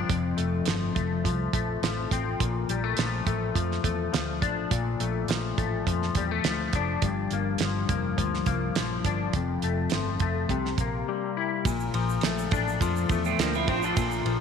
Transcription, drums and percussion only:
0.10 kick loud
0.10 closed hi-hat medium
0.38 closed hi-hat medium
0.66 snare loud
0.66 closed hi-hat medium
0.96 kick medium
0.96 closed hi-hat medium
1.25 kick medium
1.25 closed hi-hat medium
1.53 kick medium
1.53 closed hi-hat medium
1.83 snare loud
1.83 closed hi-hat medium
2.11 kick medium
2.11 closed hi-hat medium
2.40 kick loud
2.40 closed hi-hat medium
2.69 closed hi-hat medium
2.97 snare loud
2.97 closed hi-hat medium
3.27 kick medium
3.27 closed hi-hat medium
3.55 kick medium
3.55 closed hi-hat medium
3.72 snare soft
3.84 kick medium
3.84 closed hi-hat medium
4.14 snare loud
4.14 closed hi-hat medium
4.42 kick medium
4.42 closed hi-hat medium
4.71 kick loud
4.71 closed hi-hat medium
5.00 closed hi-hat medium
5.28 snare loud
5.28 closed hi-hat medium
5.58 kick medium
5.58 closed hi-hat medium
5.87 kick medium
5.87 closed hi-hat medium
6.02 snare soft
6.15 kick medium
6.15 closed hi-hat medium
6.44 snare loud
6.44 closed hi-hat medium
6.73 kick medium
6.73 closed hi-hat medium
7.02 kick loud
7.02 closed hi-hat medium
7.31 closed hi-hat medium
7.58 snare loud
7.58 closed hi-hat medium
7.89 kick loud
7.89 closed hi-hat medium
8.18 kick medium
8.18 closed hi-hat medium
8.34 snare soft
8.46 kick medium
8.46 closed hi-hat medium
8.75 snare loud
8.75 closed hi-hat medium
9.04 kick medium
9.04 closed hi-hat medium
9.33 kick loud
9.33 closed hi-hat medium
9.62 closed hi-hat medium
9.90 snare loud
9.90 closed hi-hat medium
10.20 kick medium
10.20 closed hi-hat medium
10.49 kick medium
10.49 closed hi-hat medium
10.66 snare soft
10.78 kick medium
10.78 closed hi-hat medium
11.65 kick loud
11.65 ride medium
11.65 shaker medium
11.80 shaker medium
11.94 ride medium
12.09 shaker medium
12.21 snare loud
12.21 ride medium
12.21 shaker medium
12.38 shaker medium
12.51 kick loud
12.51 ride medium
12.51 shaker soft
12.68 shaker medium
12.81 kick medium
12.81 ride medium
12.81 shaker medium
12.96 shaker medium
13.09 kick medium
13.09 ride medium
13.09 shaker soft
13.25 shaker soft
13.39 snare loud
13.39 ride medium
13.39 shaker medium
13.54 shaker soft
13.68 kick loud
13.68 ride medium
13.82 shaker soft
13.97 kick loud
13.97 ride medium
13.97 shaker medium
14.11 shaker medium
14.26 ride medium

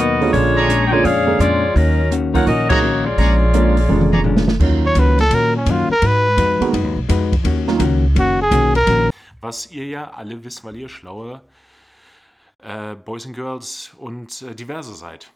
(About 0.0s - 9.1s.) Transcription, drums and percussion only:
0.22 open hi-hat soft
0.34 kick soft
0.34 open hi-hat soft
0.70 closed hi-hat medium
1.05 kick soft
1.05 open hi-hat soft
1.40 cross-stick medium
1.40 closed hi-hat medium
1.76 kick soft
1.76 open hi-hat medium
2.12 closed hi-hat medium
2.35 kick medium
2.35 open hi-hat soft
2.47 kick soft
2.47 open hi-hat soft
2.70 kick loud
2.70 crash medium
3.18 kick soft
3.18 open hi-hat soft
3.54 closed hi-hat medium
3.77 open hi-hat soft
3.89 mid tom soft
4.01 mid tom medium
4.13 mid tom medium
4.24 floor tom medium
4.37 snare medium
4.48 snare medium
4.60 kick medium
4.60 crash medium
4.95 kick soft
4.95 hi-hat pedal medium
4.95 ride medium
5.18 snare soft
5.18 ride soft
5.31 kick soft
5.31 ride medium
5.66 kick soft
5.66 hi-hat pedal medium
5.66 ride medium
6.02 kick soft
6.02 ride medium
6.38 kick soft
6.38 hi-hat pedal medium
6.38 ride medium
6.62 ride soft
6.73 kick soft
6.73 ride medium
7.09 kick soft
7.09 hi-hat pedal medium
7.09 ride medium
7.32 kick medium
7.32 ride soft
7.45 kick soft
7.45 ride medium
7.67 snare soft
7.80 kick soft
7.80 hi-hat pedal medium
7.80 ride medium
8.16 kick soft
8.16 ride medium
8.51 kick soft
8.51 hi-hat pedal medium
8.51 ride medium
8.75 ride medium
8.87 kick soft
8.87 ride medium

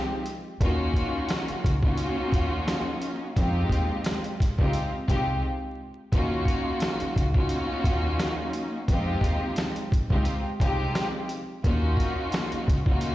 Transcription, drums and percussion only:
0.26 closed hi-hat medium
0.61 kick loud
0.61 closed hi-hat medium
0.94 kick medium
0.94 closed hi-hat medium
1.29 snare loud
1.29 closed hi-hat medium
1.48 closed hi-hat soft
1.64 kick loud
1.64 closed hi-hat medium
1.83 kick medium
1.98 closed hi-hat medium
2.32 kick medium
2.32 closed hi-hat medium
2.68 snare loud
2.68 closed hi-hat medium
3.02 closed hi-hat medium
3.36 kick loud
3.36 closed hi-hat medium
3.70 kick medium
3.70 closed hi-hat medium
4.04 snare loud
4.04 closed hi-hat medium
4.24 closed hi-hat soft
4.40 kick loud
4.40 snare soft
4.40 closed hi-hat medium
4.59 kick medium
4.73 closed hi-hat medium
5.08 kick medium
5.08 closed hi-hat medium
6.12 kick loud
6.12 closed hi-hat medium
6.45 kick medium
6.45 closed hi-hat medium
6.80 snare loud
6.80 closed hi-hat medium
7.00 closed hi-hat soft
7.16 kick loud
7.16 closed hi-hat medium
7.34 kick medium
7.49 closed hi-hat medium
7.84 kick medium
7.84 closed hi-hat medium
8.19 snare loud
8.19 closed hi-hat medium
8.53 closed hi-hat medium
8.88 kick loud
8.88 closed hi-hat medium
9.21 kick medium
9.21 closed hi-hat medium
9.56 snare loud
9.56 closed hi-hat medium
9.76 closed hi-hat soft
9.92 kick loud
9.92 closed hi-hat medium
10.10 kick medium
10.25 closed hi-hat medium
10.60 kick medium
10.60 closed hi-hat medium
10.95 snare loud
10.95 closed hi-hat medium
11.29 closed hi-hat medium
11.64 kick loud
11.64 closed hi-hat medium
11.97 kick medium
11.97 closed hi-hat medium
12.32 snare loud
12.32 closed hi-hat medium
12.52 closed hi-hat soft
12.68 kick loud
12.68 closed hi-hat medium
12.86 kick medium
13.01 closed hi-hat medium

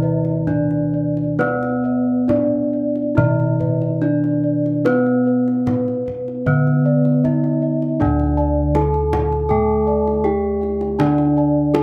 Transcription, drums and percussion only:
0.25 kendang slap soft
0.47 kendang low soft
0.71 kendang slap soft
1.17 kendang slap soft
1.41 kendang high medium
1.63 kendang slap soft
2.29 kendang high soft
2.29 kendang low soft
2.95 kendang slap soft
3.18 kendang high soft
3.18 kendang low medium
3.40 kendang slap soft
3.61 kendang low medium
3.82 kendang slap soft
4.24 kendang slap soft
4.66 kendang slap soft
4.86 kendang high soft
5.06 kendang slap soft
5.48 kendang slap soft
5.67 kendang high soft
5.67 kendang low medium
5.88 kendang slap soft
6.08 kendang low medium
6.28 kendang slap soft
6.46 kendang low medium
6.67 kendang slap soft
7.05 kendang slap soft
7.25 kendang low soft
7.44 kendang slap soft
7.82 kendang slap soft
8.02 kendang low medium
8.19 kendang slap soft
8.75 kendang high medium
8.94 kendang slap soft
9.13 kendang high medium
9.13 kendang low medium
9.32 kendang slap soft
9.51 kendang low medium
10.07 kendang slap soft
10.63 kendang slap soft
10.81 kendang slap soft
11.00 kendang low loud
11.18 kendang slap soft
11.75 kendang high medium

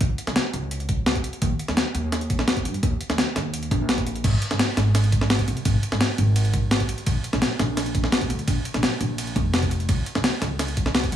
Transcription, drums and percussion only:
0.01 kick loud
0.01 closed hi-hat medium
0.18 closed hi-hat medium
0.27 snare soft
0.27 closed hi-hat soft
0.36 snare loud
0.36 closed hi-hat medium
0.54 closed hi-hat medium
0.71 closed hi-hat medium
0.80 closed hi-hat soft
0.89 kick loud
0.89 closed hi-hat medium
1.06 snare loud
1.06 closed hi-hat medium
1.15 kick medium
1.15 closed hi-hat soft
1.24 closed hi-hat medium
1.33 closed hi-hat soft
1.42 kick loud
1.42 closed hi-hat loud
1.59 closed hi-hat medium
1.68 snare soft
1.68 closed hi-hat soft
1.77 snare loud
1.77 closed hi-hat loud
1.95 closed hi-hat medium
2.12 snare soft
2.12 closed hi-hat loud
2.21 closed hi-hat soft
2.30 kick loud
2.30 closed hi-hat medium
2.39 snare medium
2.48 snare loud
2.48 closed hi-hat medium
2.57 kick medium
2.57 closed hi-hat soft
2.65 closed hi-hat medium
2.74 closed hi-hat soft
2.83 kick loud
2.83 closed hi-hat loud
3.01 closed hi-hat medium
3.10 snare soft
3.10 closed hi-hat soft
3.18 snare loud
3.18 closed hi-hat loud
3.36 snare medium
3.36 closed hi-hat medium
3.54 closed hi-hat loud
3.63 closed hi-hat soft
3.71 kick loud
3.71 closed hi-hat medium
3.89 snare loud
3.89 closed hi-hat medium
3.98 kick medium
3.98 closed hi-hat soft
4.07 closed hi-hat medium
4.16 closed hi-hat soft
4.24 kick loud
4.24 closed hi-hat medium
4.24 crash medium
4.24 ride medium
4.42 closed hi-hat medium
4.42 ride medium
4.51 snare soft
4.51 closed hi-hat soft
4.59 snare loud
4.59 closed hi-hat medium
4.59 ride medium
4.77 snare medium
4.77 closed hi-hat medium
4.77 ride medium
4.95 snare medium
4.95 closed hi-hat loud
4.95 ride medium
5.04 closed hi-hat soft
5.12 kick loud
5.12 closed hi-hat medium
5.12 ride medium
5.21 snare medium
5.30 snare loud
5.30 closed hi-hat medium
5.30 ride medium
5.39 kick medium
5.39 closed hi-hat soft
5.48 closed hi-hat medium
5.48 ride medium
5.57 closed hi-hat soft
5.65 kick loud
5.65 closed hi-hat loud
5.65 ride medium
5.83 closed hi-hat medium
5.83 ride soft
5.92 snare medium
5.92 closed hi-hat soft
6.01 snare loud
6.01 closed hi-hat loud
6.01 ride medium
6.18 closed hi-hat medium
6.18 ride medium
6.36 closed hi-hat medium
6.36 ride medium
6.45 closed hi-hat soft
6.54 kick loud
6.54 closed hi-hat medium
6.54 ride medium
6.71 snare loud
6.71 closed hi-hat medium
6.71 ride medium
6.80 kick medium
6.80 closed hi-hat soft
6.89 closed hi-hat medium
6.89 ride medium
6.98 closed hi-hat soft
7.06 kick loud
7.06 closed hi-hat medium
7.06 ride medium
7.24 closed hi-hat medium
7.24 ride soft
7.33 snare soft
7.33 closed hi-hat soft
7.42 snare loud
7.42 closed hi-hat medium
7.42 ride medium
7.59 snare medium
7.59 closed hi-hat medium
7.59 ride medium
7.77 snare medium
7.77 closed hi-hat medium
7.77 ride medium
7.86 closed hi-hat soft
7.95 kick loud
7.95 closed hi-hat medium
7.95 ride soft
8.04 snare medium
8.12 snare loud
8.12 closed hi-hat medium
8.12 ride medium
8.21 kick medium
8.21 closed hi-hat soft
8.30 closed hi-hat medium
8.30 ride medium
8.39 closed hi-hat soft
8.48 kick loud
8.48 closed hi-hat medium
8.48 ride medium
8.65 closed hi-hat medium
8.65 ride soft
8.74 snare soft
8.74 closed hi-hat soft
8.83 snare loud
8.83 closed hi-hat medium
8.83 ride medium
9.01 closed hi-hat medium
9.01 ride soft
9.18 closed hi-hat medium
9.18 ride medium
9.27 closed hi-hat soft
9.36 kick loud
9.36 closed hi-hat medium
9.36 ride medium
9.54 snare loud
9.54 closed hi-hat medium
9.54 ride medium
9.62 kick medium
9.62 closed hi-hat soft
9.71 closed hi-hat medium
9.71 ride medium
9.80 closed hi-hat soft
9.89 kick loud
9.89 closed hi-hat medium
9.89 ride medium
10.06 closed hi-hat medium
10.06 ride soft
10.15 snare soft
10.15 closed hi-hat soft
10.24 snare loud
10.24 closed hi-hat medium
10.24 ride medium
10.42 snare medium
10.42 closed hi-hat medium
10.42 ride medium
10.59 snare soft
10.59 closed hi-hat medium
10.59 ride medium
10.68 closed hi-hat soft
10.77 kick loud
10.77 closed hi-hat medium
10.77 ride medium
10.86 snare medium
10.95 snare loud
10.95 closed hi-hat medium
10.95 ride medium
11.04 kick medium
11.04 closed hi-hat soft
11.12 closed hi-hat medium
11.12 ride medium

